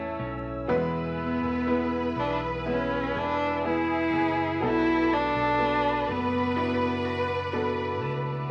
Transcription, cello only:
Already playing: A3
1.21 B3
2.19 D4
2.69 C#4
3.18 D4
3.68 E4
4.65 E4
5.13 D4
6.12 B3

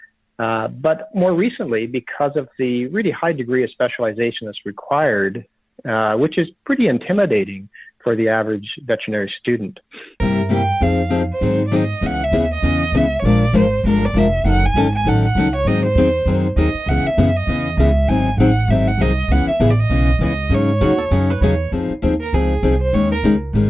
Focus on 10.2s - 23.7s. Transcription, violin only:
Already playing: A#4
10.53 G5
10.83 F5
11.32 C5
11.68 D5
11.76 D#5
12.07 F#5
12.24 E5
12.54 D#5
12.97 E5
13.19 C#5
13.25 D5
13.58 C5
13.88 A#4
14.05 D5
14.18 E5
14.47 F#5
14.65 G#5
14.95 G#5
15.09 F#5
15.25 F#5
15.56 C#5
15.68 D#5
15.86 C5
16.58 D#5
16.89 F#5
17.07 E5
17.37 D#5
17.79 E5
18.08 G#5
18.41 F#5
18.70 E5
18.88 F#5
19.02 D#5
19.32 F#5
19.48 E5
19.71 D5
19.80 D#5
20.23 D#5
20.55 C#5
22.21 A#4
22.34 G#4
22.82 C5
22.94 C#5
23.12 A#4

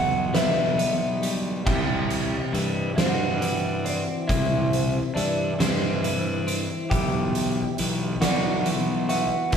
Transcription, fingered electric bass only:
Already playing: B1
1.67 C2
2.53 G2
2.97 G2
4.30 C2
5.16 G2
5.60 G2
6.91 B1
7.79 B1
8.23 B1
9.53 B1

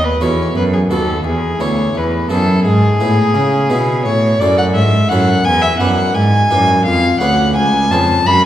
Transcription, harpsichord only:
Already playing: D#2
0.21 E2 B3 F#4 A4
0.56 F#2
0.91 D#2 B3 F#4 A4
1.25 E2
1.60 D2 B3 E4 G#4
1.95 E2
2.30 F#2 B3 E4 G#4
2.65 G#2
3.00 A2 B3 E4 G#4
3.34 C#3
3.70 B2 B3 E4 G#4
4.06 A2
4.41 F#2 C#4 E4 A4
4.75 G#2
5.11 F#2 C#4 E4 A4
5.46 E2
5.80 F#2 D4 E4 B4
6.15 G#2
6.51 F#2 D4 E4 B4
6.86 F2
7.20 D2 C#4 G#4 B4
7.56 C#2
7.92 F2 C#4 G#4 B4
8.27 F#2

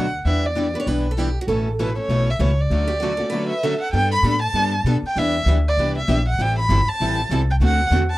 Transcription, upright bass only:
Already playing: D2
0.25 E2
0.87 B1
1.47 A1
2.08 B1
2.39 C#2
2.70 D2
3.93 G2
4.23 A2
4.53 G2
4.84 B2
5.02 muted upright bass stroke
5.16 E2
5.46 D2
5.77 C2
6.08 A#1
6.39 A1
6.69 G1
6.87 muted upright bass stroke
7.00 A1
7.29 C2
7.60 D2
7.90 E2

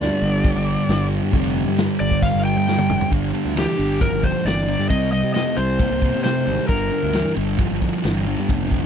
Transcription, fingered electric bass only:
0.22 G1
0.56 G1
0.89 G1
1.23 G2
1.34 F1
1.68 G2
2.01 G1
2.35 G1
2.57 G2
2.90 F1
3.12 G1
3.45 D2
3.79 G1
4.12 G1
4.45 G1
4.79 G2
4.91 C2
5.23 C3
5.57 C2
5.91 C2
6.14 C3
6.47 G#1
6.69 G1
7.03 D2
7.37 G1
7.71 G1
8.05 G1
8.39 G2
8.50 F1

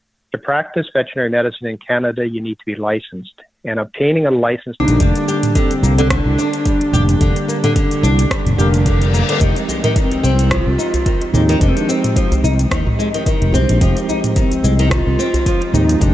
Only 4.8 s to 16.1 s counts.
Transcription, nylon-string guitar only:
Already playing: D4
5.01 G3
5.28 G4
5.55 D3
5.83 A#3
5.98 D3
6.11 D3
6.38 D4
6.66 G3
6.93 G4
7.21 D3
7.48 A#3
7.64 D3
7.76 D3
8.03 D4
8.31 G3
8.58 G4
8.86 D3
9.14 A#3
9.29 D3
9.41 D#3
9.68 G#3
9.84 D#3
9.96 D#3
10.23 C4
10.51 F3
10.78 D#4
11.06 D#3
11.34 G#3
11.49 D#3
11.61 D#3
11.89 C4
12.16 F3
12.44 D#4
12.71 D#3
12.99 G#3
13.14 D#3
13.27 D#3
13.54 C4
13.81 F3
14.09 D#4
14.36 D#3
14.64 G#3
14.79 D#3
14.91 D#3
15.19 C4
15.46 F3
15.74 D#4
16.01 D#3

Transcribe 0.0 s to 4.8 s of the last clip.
to practice veterinary medicine in Canada, you need to be licensed, and obtaining a license